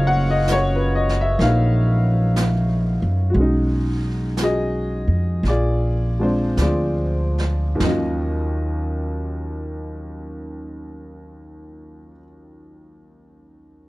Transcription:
Already playing: F#1 F#3 A#3 C#4 F4 F#4 G#4 A#4 B4 C#5 D#5 F5
0.07 F#5
0.30 D#5
0.48 snare, hi-hat pedal
0.52 C#5
0.76 B4
0.95 D#5
1.09 snare
1.21 E5
1.38 A#1 A#3 D#4 F5, brush sweep, snare
2.36 snare, hi-hat pedal
3.02 F#2
3.30 G#3 F#4
3.34 B1 C#4, brush sweep
3.41 D#4
4.37 snare, hi-hat pedal
4.42 F#4 G#4 D#5
5.08 F2
5.43 A#1, brush sweep, snare
5.48 F4 G#4 D5
6.19 F3 G#3 C4 D4 C5
6.57 D2 G#4 D5, snare, hi-hat pedal
6.62 F4
7.38 snare
7.75 D#2 D#3
7.80 D#2 F#3 D#5, snare, floor tom
7.84 C#4 F4

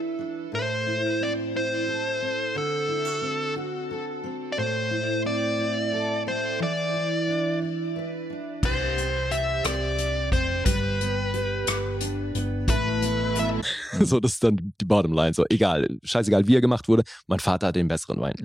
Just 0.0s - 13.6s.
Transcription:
Already playing: E3 D4 E4 B4
0.19 D4
0.52 A2 C5
0.86 E4
1.21 C4 D5
1.54 E4 C5
1.88 A4
2.22 C4
2.55 D3 A4
2.88 E4
3.05 F#4
3.21 C4
3.56 F#4
3.91 A4
4.24 C4
4.52 D5
4.57 A2 C5
4.91 E4
5.25 C4 D5
5.58 E4
5.92 A4
6.27 C4 C5
6.59 E3 D5
6.94 E4
7.27 D4
7.62 E4
7.96 B4
8.30 D4
8.63 C2 C3 G4 C5, kick, crash
8.97 C4, closed hi-hat
9.31 G4 E5, closed hi-hat
9.64 C2 C4 D5, cross-stick, closed hi-hat
9.98 D4, closed hi-hat
10.32 F1 C4 C5, kick, closed hi-hat
10.65 G1 G3 G4 B4, kick, closed hi-hat
11.01 B3, closed hi-hat
11.34 G4, closed hi-hat
11.67 G1 B3, cross-stick, closed hi-hat
12.00 D4, closed hi-hat
12.35 G1 B3, closed hi-hat
12.68 A1 B2 E3 A3 E4 A4 B4, kick, closed hi-hat
13.02 B3, closed hi-hat
13.35 A4, closed hi-hat
13.39 E5

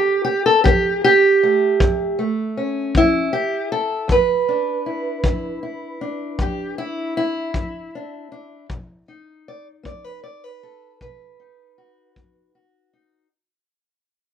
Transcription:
Already playing: A2 G4
0.25 G4
0.46 A4
0.64 E3 G4, kick
1.04 G4
1.43 A3
1.80 A2, kick
2.19 A3
2.57 C#4
2.95 E3 E4, kick
3.33 G4
3.72 A4
4.08 E2 B4, kick
4.49 D4
4.86 E4
5.24 E3 E4, kick
5.63 E4
6.01 D4
6.39 E2 G4, kick
6.78 E4
7.17 E4
7.54 E3, kick
7.95 D4
8.32 D4
8.69 B2, kick
9.08 D#4
9.48 D5
9.83 B3 D5, kick
10.04 B4
10.24 D5
10.44 B4
10.63 A4
11.01 B2 B4, kick
11.40 D#4
11.78 F#4
12.16 B3, kick
12.55 F#4
12.93 D#4

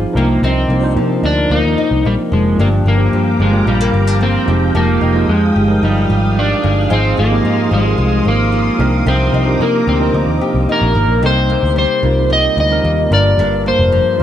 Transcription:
Already playing: F3 C4 D#4 F4 G#4 C5 G#5
0.13 C2 C3 F3 A#3 D4 D#4 A#4
0.42 C2 C3 C4 D#4
0.68 C2 A#3
0.81 F3 D4 D#4 C5
0.96 C3 F3
1.23 D2 D4 D#4
1.35 F3 D#4 A#4 D5
1.50 D2 A#3 D#4
1.64 D#2
1.78 D#4
1.91 C2
2.05 A#1 G3 A#3
2.32 F1 F3 G#3
2.57 G1 G2 F3 A#3 D4 G4 F5 G5 A#5 D6
2.85 G1 A#3
2.97 F3 A#3 D4 G4
3.13 G2 F3
3.40 G1 G#3 D4
3.51 F3 A#3 D4 G4
3.67 A#1 G3 G#3
3.81 A#3
3.93 G1 C4
4.07 D4
4.21 A#3 C4
4.46 F1 F3 G#3 D#4 G4 F5 D#6
4.75 F1 F3 A#3 G4
5.01 F1 D#4
5.13 F3 G#3 D#4 F4
5.28 F2 G#3
5.56 G1 G4
5.68 F3 G3 D#4 A#4
5.82 G1 G3 D#4
6.09 G#1 G4
6.39 D4
6.63 G1 G#3
6.90 G#1 F3 G#3 C4 D#4 G#4 C5 C6 D#6
7.17 G#1 A#3 F4
7.30 F3 C4 D#4 G4
7.45 G#2 D#4
7.71 G#1 G#3 C5
7.84 F3 C4 D#4 A#4
7.98 C2 F4
8.25 G#1 A#3 C5
8.52 F4
8.78 C2 C3 F3 D4 D#4 A#4 D6
9.06 C2 C3 C4 G4
9.33 C2 D#4
9.45 F3 D4 D#4 G4
9.60 C3 A#3
9.87 D2 C4 G4
10.00 F3 D4 D#4 A#4
10.14 D2 D#4
10.27 D#2
10.41 G4
10.54 C2
10.69 D#4 A#4
10.82 A#1
10.95 G#1 A#3
11.09 A#1
11.21 C2 C3 G3 C4 D#4 A4
11.26 C5
11.30 A#4
11.50 A#3
11.63 D2
11.76 G3 C5
12.03 C2 G3 A#3 C4 D#4 F4
12.30 G3 D#5
12.57 D2 D#4 D#5
12.69 G3 C4 D#4 A#4
12.84 D#2 A#3
13.10 G1 G2 G3 D4 F4 A#4 D5
13.38 G1 G2 D4
13.66 A#3 C5
13.79 F1
13.92 F3
14.18 G3 D4

